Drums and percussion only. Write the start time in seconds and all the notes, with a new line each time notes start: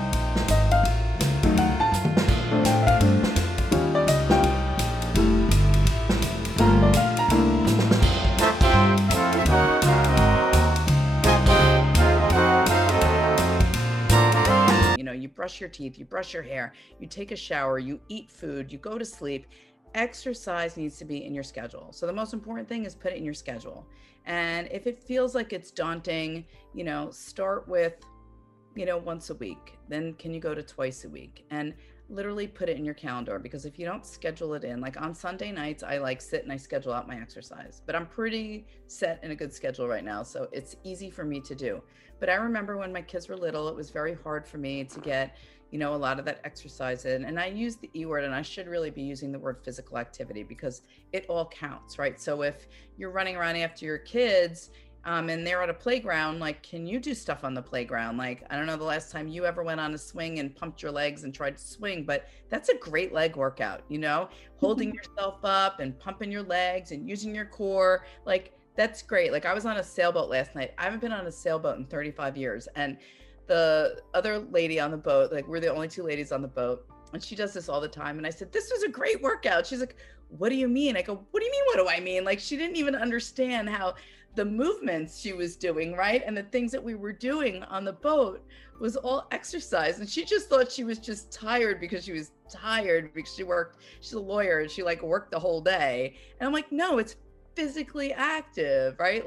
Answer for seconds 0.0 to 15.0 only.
0.13 ride
0.36 snare
0.48 hi-hat pedal, ride
0.71 ride
0.85 ride
1.20 snare, hi-hat pedal, ride
1.43 kick, ride
1.57 ride
1.93 hi-hat pedal
2.05 mid tom
2.17 snare
2.28 kick, crash
2.65 snare, hi-hat pedal, ride
2.87 kick, ride
3.01 ride
3.23 snare
3.36 snare, hi-hat pedal, ride
3.58 kick, ride
3.72 ride
4.08 hi-hat pedal, ride
4.29 snare
4.43 ride
4.79 hi-hat pedal, ride
5.02 ride
5.15 ride
5.51 hi-hat pedal, ride
5.74 ride
5.87 ride
6.09 snare
6.22 hi-hat pedal, ride
6.45 ride
6.58 ride
6.93 hi-hat pedal, ride
7.17 ride
7.30 ride
7.66 snare, hi-hat pedal
7.79 snare
7.91 snare
8.02 kick, crash
8.25 kick
8.38 snare, hi-hat pedal, ride
8.61 kick, crash
8.97 ride
9.11 hi-hat pedal, ride
9.32 ride
9.46 ride
9.82 hi-hat pedal, ride
10.04 ride
10.17 ride
10.53 hi-hat pedal, ride
10.76 ride
10.88 ride
11.24 hi-hat pedal, ride
11.46 kick, crash
11.95 hi-hat pedal, ride
12.30 ride
12.66 hi-hat pedal, ride
12.89 ride
13.01 ride
13.37 hi-hat pedal, ride
13.60 kick, ride
13.74 ride
14.09 hi-hat pedal, ride
14.32 ride
14.45 ride
14.68 snare, ride
14.82 hi-hat pedal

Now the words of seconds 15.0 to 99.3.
You know, you brush your teeth, you brush your hair, you take a shower, you eat food, you go to sleep. Exercise needs to be in your schedule. So the most important thing is put it in your schedule. And if it feels like it's daunting, you know, start with you know, once a week. Then can you go to twice a week? And literally put it in your calendar because if you don't schedule it in, like on Sunday nights, I like sit and I schedule out my exercise, but I'm pretty set in a good schedule right now. So it's easy for me to do. But I remember when my kids were little, it was very hard for me to get, you know, a lot of that exercise in. And I use the E word, and I should really be using the word physical activity because it all counts, right? So if you're running around after your kids, um, and they're at a playground like can you do stuff on the playground? Like i don't know the last time you ever went on a swing and pumped your legs and tried to swing but that's a great leg workout you know? Holding yourself up and pumping your legs and using your core like that's great. Like i was on a sailboat last night. I haven't been on a sailboat in 35 years and the other lady on the boat like we're the only two ladies on the boat and she does this all the time and i said this was a great workout she's like what do you mean i go what do you mean what do i mean like she didn't even understand how the movements she was doing, right? And the things that we were doing on the boat was all exercise. And she just thought she was just tired because she was tired because she worked, she's a lawyer and she like worked the whole day. And I'm like, no, it's physically active, right?